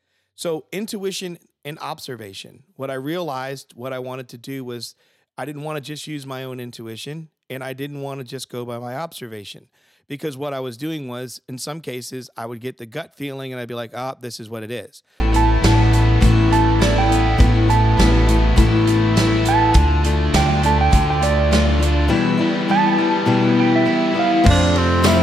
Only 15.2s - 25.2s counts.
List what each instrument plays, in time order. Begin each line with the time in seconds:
Already playing: upright bass A1, steel-string acoustic guitar A2 E3 A3 B3 E4, overdriven electric guitar A3, electric slide guitar G5
15.33 steel-string acoustic guitar A3 B3 E4, electric slide guitar A5, closed hi-hat
15.62 upright bass A1, steel-string acoustic guitar E3 A3 B3 E4, snare, closed hi-hat
15.91 overdriven electric guitar A3, closed hi-hat
16.20 upright bass A1, steel-string acoustic guitar A2 E3 A3 B3 E4, kick, closed hi-hat
16.50 overdriven electric guitar A3, electric slide guitar A5, closed hi-hat
16.79 steel-string acoustic guitar E3 A3 B3 E4, electric slide guitar D5, snare, closed hi-hat
16.98 electric slide guitar G5
17.08 steel-string acoustic guitar A3 B3 E4, closed hi-hat
17.37 upright bass A1, steel-string acoustic guitar A2 E3 A3 B3 E4, kick, closed hi-hat
17.68 steel-string acoustic guitar A3 B3 E4, electric slide guitar A5, closed hi-hat
17.97 upright bass A1, steel-string acoustic guitar E3 A3 B3 E4, snare, closed hi-hat
18.26 steel-string acoustic guitar A3 B3 E4, closed hi-hat
18.56 upright bass A1, steel-string acoustic guitar A2 E3 A3 B3 E4, kick, closed hi-hat
18.85 overdriven electric guitar A3, closed hi-hat
19.16 steel-string acoustic guitar E3 A3 B3 E4, snare, closed hi-hat
19.44 overdriven electric guitar B3, closed hi-hat
19.49 electric slide guitar A5
19.74 upright bass D2, steel-string acoustic guitar D3 A3 D4 F4, kick, closed hi-hat
20.04 steel-string acoustic guitar A3 D4 F4, closed hi-hat
20.33 upright bass D2, steel-string acoustic guitar D3 A3, overdriven electric guitar D4, electric slide guitar G5, snare, closed hi-hat
20.37 steel-string acoustic guitar D4 F4
20.62 overdriven electric guitar A3, steel-string acoustic guitar D4 F4, electric slide guitar A5, closed hi-hat
20.66 steel-string acoustic guitar A3
20.81 electric slide guitar G5
20.91 upright bass D2, steel-string acoustic guitar D3 A3 D4 F4, kick, closed hi-hat
21.10 electric slide guitar G5
21.21 overdriven electric guitar A3, electric slide guitar D5, closed hi-hat
21.51 steel-string acoustic guitar D3 A3 D4 F4, snare, closed hi-hat
21.79 steel-string acoustic guitar A3 D4 F4, closed hi-hat
22.08 steel-string acoustic guitar E2 B2 E3 G3 B3 E4
22.37 steel-string acoustic guitar E3 G3 B3 E4
22.68 steel-string acoustic guitar E3 G3 B3 E4, electric slide guitar A5
22.98 steel-string acoustic guitar E3 G3 B3 E4
23.26 steel-string acoustic guitar E2 B2 E3 G3 B3 E4
23.57 overdriven electric guitar G3, electric slide guitar G5
23.76 electric slide guitar E5
23.85 steel-string acoustic guitar E3 G3 B3 E4
24.14 steel-string acoustic guitar E3 G3 B3 E4
24.19 electric slide guitar F5
24.44 steel-string acoustic guitar F2 C3 F3 A3 C4 F4, upright bass F2, tonewheel organ A3 A4, kick, crash
24.48 tonewheel organ C4 F4, tenor saxophone D4
24.74 overdriven electric guitar C3, ride
24.78 tenor saxophone C4
25.02 steel-string acoustic guitar F2 C3 F3 A3 C4 F4, snare, ride, tambourine
25.07 tenor saxophone E4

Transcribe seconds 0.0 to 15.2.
So, intuition and observation. What I realized, what I wanted to do was I didn't want to just use my own intuition and I didn't want to just go by my observation because what I was doing was, in some cases, I would get the gut feeling and I'd be like, ah, oh, this is what it is.